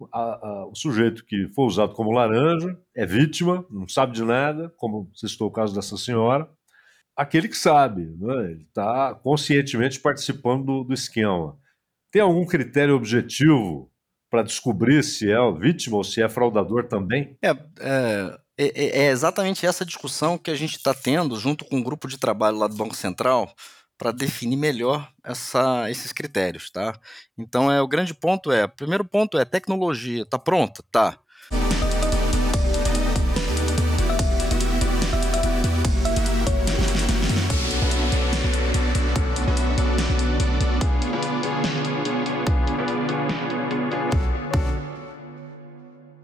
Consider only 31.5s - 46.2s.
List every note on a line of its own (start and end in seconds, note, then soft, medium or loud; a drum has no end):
31.50 31.80 D#1 loud
31.50 31.61 A3 medium
31.50 31.79 B3 medium
31.50 31.77 D#4 medium
31.50 31.79 D#4 medium
31.50 32.69 F4 medium
31.50 31.82 G4 medium
31.50 31.79 G4 medium
31.50 31.79 A4 medium
31.50 31.79 D5 loud
31.50 closed hi-hat medium
31.61 32.12 A3 medium
31.71 31.91 D4 medium
31.71 snare loud
31.71 closed hi-hat medium
31.71 ride soft
31.82 32.10 D#1 loud
31.82 32.10 B3 medium
31.82 32.10 D#4 medium
31.82 32.10 G4 medium
31.82 32.64 G4 medium
31.82 32.10 A4 medium
31.82 32.10 D5 medium
31.82 31.91 D#5 medium
31.91 32.02 D4 loud
31.91 closed hi-hat medium
32.02 32.23 D4 loud
32.02 32.44 D#5 loud
32.02 closed hi-hat medium
32.12 32.31 D#1 loud
32.12 32.44 A3 loud
32.12 32.31 B3 loud
32.12 32.31 D#4 medium
32.12 32.31 G4 medium
32.12 32.31 A4 medium
32.12 32.31 D5 loud
32.12 closed hi-hat medium
32.23 32.33 D4 medium
32.33 32.52 D#1 loud
32.33 32.51 B3 medium
32.33 32.74 D4 medium
32.33 32.51 D#4 medium
32.33 32.51 G4 medium
32.33 32.51 A4 medium
32.33 32.51 D5 medium
32.33 closed hi-hat medium
32.44 32.53 A3 medium
32.53 32.83 D#1 loud
32.53 32.95 A3 medium
32.53 32.95 D5 medium
32.53 kick loud
32.53 closed hi-hat medium
32.53 ride soft
32.65 33.47 G4 medium
32.74 32.91 D4 loud
32.74 closed hi-hat medium
32.85 33.14 D#1 loud
32.85 33.13 B3 medium
32.85 33.13 D#4 medium
32.85 33.06 D#4 medium
32.85 33.13 G4 medium
32.85 33.13 A4 medium
32.85 33.13 D#5 medium
32.85 closed hi-hat medium
32.95 33.15 A3 loud
32.95 closed hi-hat medium
33.06 33.42 D#4 medium
33.16 33.49 D#1 loud
33.16 33.26 A3 medium
33.16 33.45 D#4 medium
33.16 33.45 G4 medium
33.16 33.45 D5 loud
33.16 kick medium
33.16 closed hi-hat medium
33.27 33.77 A3 medium
33.36 33.57 D4 medium
33.36 33.47 B4 medium
33.36 snare loud
33.36 closed hi-hat medium
33.36 ride soft
33.47 33.76 D#2 loud
33.47 33.75 B3 medium
33.47 33.75 D#4 medium
33.47 33.75 G4 medium
33.47 34.30 G4 medium
33.47 33.75 A4 medium
33.47 33.75 D5 medium
33.57 33.68 D4 loud
33.57 closed hi-hat medium
33.68 33.88 D4 loud
33.68 closed hi-hat medium
33.78 33.96 D#2 loud
33.78 35.91 A3 loud
33.78 33.96 B3 loud
33.78 33.96 D#4 medium
33.78 33.96 G4 medium
33.78 33.96 A4 medium
33.78 33.96 D5 loud
33.78 closed hi-hat medium
33.89 36.69 D4 medium
33.98 34.17 E1 loud
33.98 34.17 B3 medium
33.98 34.17 E4 medium
33.98 34.39 E4 medium
33.98 34.17 F#4 medium
33.98 34.17 G4 medium
33.98 34.17 D5 medium
33.98 closed hi-hat medium
34.10 34.19 B3 medium
34.10 34.51 E5 medium
34.19 34.49 E1 loud
34.19 34.48 B3 medium
34.19 34.60 B3 medium
34.19 34.48 E4 medium
34.19 34.48 F#4 medium
34.19 34.48 G4 medium
34.19 34.48 D5 medium
34.19 kick loud
34.19 closed hi-hat medium
34.19 ride soft
34.30 34.57 G4 medium
34.40 35.01 E4 loud
34.40 closed hi-hat medium
34.51 34.79 E1 loud
34.51 34.79 B3 medium
34.51 34.79 E4 medium
34.51 34.79 F#4 medium
34.51 34.71 F#4 medium
34.51 34.79 G4 medium
34.51 34.79 E5 medium
34.51 closed hi-hat medium
34.60 34.81 B3 loud
34.60 closed hi-hat medium
34.72 35.19 F#4 medium
34.81 35.11 E1 loud
34.81 35.10 B3 medium
34.81 34.92 B3 medium
34.81 35.10 E4 medium
34.81 35.10 F#4 medium
34.81 35.10 G4 medium
34.81 35.10 D5 loud
34.81 closed hi-hat medium
34.92 35.43 B3 medium
35.02 35.22 E4 medium
35.02 snare loud
35.02 closed hi-hat medium
35.02 ride soft
35.13 35.41 E1 loud
35.13 35.41 B3 medium
35.13 35.41 E4 medium
35.13 35.41 F#4 medium
35.13 35.41 G4 medium
35.13 35.95 G4 medium
35.13 35.41 D5 medium
35.13 35.22 E5 medium
35.23 35.33 E4 loud
35.23 closed hi-hat medium
35.33 35.54 E4 loud
35.33 35.75 E5 medium
35.33 closed hi-hat medium
35.43 35.62 E1 loud
35.43 35.62 B3 loud
35.43 35.75 B3 loud
35.43 35.62 E4 medium
35.43 35.62 F#4 medium
35.43 35.62 G4 medium
35.43 35.62 D5 loud
35.43 closed hi-hat medium
35.54 35.64 E4 medium
35.64 35.83 E2 loud
35.64 35.82 B3 medium
35.64 35.82 E4 medium
35.64 36.05 E4 medium
35.64 35.82 F#4 medium
35.64 35.82 G4 medium
35.64 35.82 D5 medium
35.64 closed hi-hat medium
35.75 35.91 B3 medium
35.85 36.14 F#1 loud
35.85 36.26 A#3 medium
35.85 kick loud
35.85 closed hi-hat medium
35.85 ride medium
35.96 36.22 G4 medium
36.05 36.67 E4 loud
36.05 36.16 E5 medium
36.05 closed hi-hat medium
36.16 36.45 F#1 loud
36.16 36.44 A#3 medium
36.16 36.44 E4 medium
36.16 36.37 F#4 medium
36.16 36.44 F#4 medium
36.16 36.44 G4 medium
36.16 36.44 E5 medium
36.16 closed hi-hat medium
36.26 36.46 A#3 loud
36.26 closed hi-hat medium
36.37 36.84 F#4 medium
36.46 36.76 F#1 loud
36.46 36.57 A#3 medium
36.46 36.76 A#3 medium
36.46 36.76 E4 medium
36.46 36.76 F#4 medium
36.46 36.78 C#5 loud
36.46 36.76 C#5 loud
36.46 kick medium
36.46 closed hi-hat medium
36.58 37.08 A#3 medium
36.67 36.88 E4 medium
36.67 snare medium
36.67 closed hi-hat medium
36.67 ride soft
36.78 37.07 F#1 loud
36.78 37.06 A#3 medium
36.78 37.06 E4 medium
36.78 37.06 F#4 medium
36.78 39.14 G4 medium
36.78 37.06 G4 medium
36.78 37.06 C#5 medium
36.78 snare medium
36.88 36.99 E4 loud
36.88 closed hi-hat medium
36.95 snare medium
36.99 37.19 E4 loud
36.99 closed hi-hat medium
37.09 37.27 F#1 loud
37.09 37.27 A#3 loud
37.09 37.40 A#3 loud
37.09 37.27 E4 medium
37.09 37.27 F#4 medium
37.09 37.27 G4 medium
37.09 37.27 C#5 loud
37.09 snare medium
37.09 closed hi-hat medium
37.20 37.29 E4 medium
37.20 snare loud
37.29 37.48 F#2 loud
37.29 37.48 A#3 medium
37.29 37.48 E4 medium
37.29 39.91 E4 medium
37.29 37.48 F#4 medium
37.29 37.48 G4 medium
37.29 37.48 C#5 loud
37.29 closed hi-hat medium
37.36 snare loud
37.41 40.62 A#3 medium
37.49 37.80 B1 loud
37.49 44.08 D3 medium
37.49 40.78 A3 medium
37.49 44.08 B3 medium
37.49 37.79 B3 medium
37.49 37.79 C#4 medium
37.49 37.79 D4 medium
37.49 40.78 F#4 medium
37.49 37.79 F#4 medium
37.49 37.79 A4 medium
37.49 37.80 A4 medium
37.49 kick loud
37.49 closed hi-hat medium
37.49 downlifter medium
37.71 closed hi-hat medium
37.81 38.10 B1 loud
37.81 38.10 B3 medium
37.81 38.09 C#4 medium
37.81 38.10 D4 medium
37.81 38.10 F#4 medium
37.81 38.10 A4 medium
37.81 38.10 B4 medium
37.81 38.10 E5 medium
37.91 closed hi-hat medium
38.10 38.42 B1 loud
38.10 38.41 B3 medium
38.10 39.12 C#4 medium
38.10 39.13 D4 medium
38.10 38.41 D4 medium
38.10 38.41 F#4 medium
38.10 39.14 F#4 medium
38.10 38.41 A4 medium
38.10 38.41 D5 medium
38.10 closed hi-hat medium
38.14 39.14 A4 medium
38.33 snare loud
38.33 closed hi-hat medium
38.44 38.72 B1 loud
38.44 38.72 B3 medium
38.44 38.72 D4 medium
38.44 38.72 F#4 medium
38.44 38.72 A4 medium
38.44 38.72 D5 medium
38.54 closed hi-hat medium
38.74 38.93 B1 loud
38.74 38.93 B3 loud
38.74 38.93 D4 medium
38.74 38.93 F#4 medium
38.74 38.93 A4 medium
38.74 38.93 D5 loud
38.74 closed hi-hat medium
38.95 39.14 B1 loud
38.95 39.13 B3 medium
38.95 39.13 D4 medium
38.95 39.13 F#4 medium
38.95 39.13 A4 medium
38.95 39.13 D5 medium
38.95 closed hi-hat medium
39.15 39.45 B1 loud
39.15 39.45 B3 medium
39.15 39.44 C#4 medium
39.15 39.45 D4 medium
39.15 39.45 F#4 medium
39.15 39.45 A4 medium
39.15 kick loud
39.15 closed hi-hat medium
39.36 closed hi-hat medium
39.46 39.76 B1 loud
39.46 39.75 B3 medium
39.46 39.74 C#4 medium
39.46 39.75 D4 medium
39.46 39.75 F#4 medium
39.46 39.76 F#4 medium
39.46 39.75 A4 medium
39.46 39.76 B4 medium
39.46 39.75 E5 medium
39.57 closed hi-hat medium
39.76 40.07 B1 medium
39.76 40.07 B3 medium
39.76 40.78 C#4 medium
39.76 40.78 D4 medium
39.76 40.07 D4 medium
39.76 40.07 F#4 medium
39.76 40.79 F#4 medium
39.76 40.07 A4 medium
39.76 40.07 D5 medium
39.76 closed hi-hat medium
39.80 40.80 A4 medium
39.98 snare loud
39.98 closed hi-hat medium
40.09 40.38 B1 loud
40.09 40.37 B3 medium
40.09 40.37 D4 medium
40.09 40.37 F#4 medium
40.09 40.37 A4 medium
40.09 40.37 D5 medium
40.19 closed hi-hat medium
40.40 40.58 B1 loud
40.40 40.58 B3 medium
40.40 40.58 D4 medium
40.40 40.58 F#4 medium
40.40 40.58 A4 medium
40.40 40.58 D5 loud
40.40 closed hi-hat medium
40.60 40.79 B1 loud
40.60 40.79 B3 medium
40.60 40.79 D4 medium
40.60 40.79 F#4 medium
40.60 40.79 A4 medium
40.60 40.79 D5 medium
40.60 closed hi-hat medium
40.80 41.10 B3 medium
40.80 41.10 D4 medium
40.80 41.10 F4 medium
40.80 44.09 F4 loud
40.80 41.10 F4 medium
40.80 41.10 G#4 medium
40.80 41.11 G#4 medium
40.80 41.10 C#5 medium
40.80 44.09 C#5 medium
40.80 kick loud
40.80 closed hi-hat medium
41.02 closed hi-hat medium
41.12 41.40 B3 medium
41.12 41.41 B3 medium
41.12 41.41 D4 medium
41.12 41.41 F4 medium
41.12 41.41 G#4 medium
41.12 41.41 B4 medium
41.12 41.41 D5 medium
41.23 closed hi-hat medium
41.41 42.43 B3 medium
41.41 41.72 B3 medium
41.41 42.44 D4 medium
41.41 41.72 D4 medium
41.41 41.72 F4 medium
41.41 42.45 F4 medium
41.41 41.72 G#4 medium
41.41 42.45 G#4 medium
41.41 41.72 C#5 loud
41.41 closed hi-hat medium
41.64 snare loud
41.64 closed hi-hat medium
41.75 42.03 B3 medium
41.75 42.03 D4 medium
41.75 42.03 F4 medium
41.75 42.03 G#4 medium
41.75 42.03 C#5 medium
41.85 closed hi-hat medium
42.05 42.24 B3 medium
42.05 42.24 D4 medium
42.05 42.24 F4 medium
42.05 42.24 G#4 medium
42.05 42.24 C#5 loud
42.05 closed hi-hat medium
42.26 42.44 B3 medium
42.26 42.44 D4 medium
42.26 42.44 F4 medium
42.26 42.44 G#4 medium
42.26 42.44 C#5 medium
42.26 closed hi-hat medium
42.46 42.75 B3 medium
42.46 42.76 D4 medium
42.46 42.76 F4 medium
42.46 42.76 G#4 loud
42.46 kick loud
42.46 closed hi-hat medium
42.67 closed hi-hat medium
42.78 43.05 B3 medium
42.78 43.06 B3 medium
42.78 43.06 D4 medium
42.78 43.06 F4 medium
42.78 43.07 F4 medium
42.78 43.06 G#4 medium
42.78 43.07 B4 medium
42.78 43.06 D5 medium
42.88 closed hi-hat medium
43.07 43.89 B3 medium
43.07 43.38 B3 medium
43.07 43.89 D4 medium
43.07 43.38 D4 medium
43.07 43.38 F4 medium
43.07 43.90 F4 medium
43.07 43.38 G#4 medium
43.07 43.38 C#5 medium
43.07 closed hi-hat medium
43.11 43.91 G#4 medium
43.29 snare loud
43.29 closed hi-hat medium
43.40 43.68 B3 medium
43.40 43.68 D4 medium
43.40 43.68 F4 medium
43.40 43.68 G#4 medium
43.40 43.68 C#5 medium
43.50 closed hi-hat medium
43.71 43.89 B3 loud
43.71 43.89 D4 medium
43.71 43.89 F4 medium
43.71 43.89 G#4 medium
43.71 43.89 C#5 loud
43.71 closed hi-hat medium
43.91 44.09 B3 loud
43.91 44.10 B3 medium
43.91 44.10 D4 medium
43.91 44.10 F4 medium
43.91 44.10 G#4 medium
43.91 44.10 G#4 loud
43.91 44.10 C#5 medium
43.91 closed hi-hat medium
44.09 44.24 B1 loud
44.09 44.23 C#4 medium
44.09 44.24 D4 medium
44.09 44.24 A4 medium
44.09 44.24 D5 medium
44.09 kick loud
44.13 44.25 F#4 medium
44.13 44.26 A4 medium
44.51 44.73 B1 loud
44.51 44.69 B3 medium
44.51 44.68 C#4 medium
44.51 44.69 D4 medium
44.51 44.69 F#4 medium
44.51 44.70 F#4 medium
44.51 44.69 A4 medium
44.51 44.69 D5 medium
44.51 kick loud
44.57 44.71 A4 loud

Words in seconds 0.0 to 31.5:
a, a, o sujeito que foi usado como laranja, é vítima, não sabe de nada, como se estou o caso dessa senhora, aquele que sabe, né? ele está conscientemente participando do, do esquema. Tem algum critério objetivo para descobrir se é vítima ou se é fraudador também? É, é é, é, é exatamente essa discussão que a gente está tendo junto com o um grupo de trabalho lá do Banco Central para definir melhor essa, esses critérios, tá? Então é o grande ponto é, primeiro ponto é tecnologia, tá pronta, tá?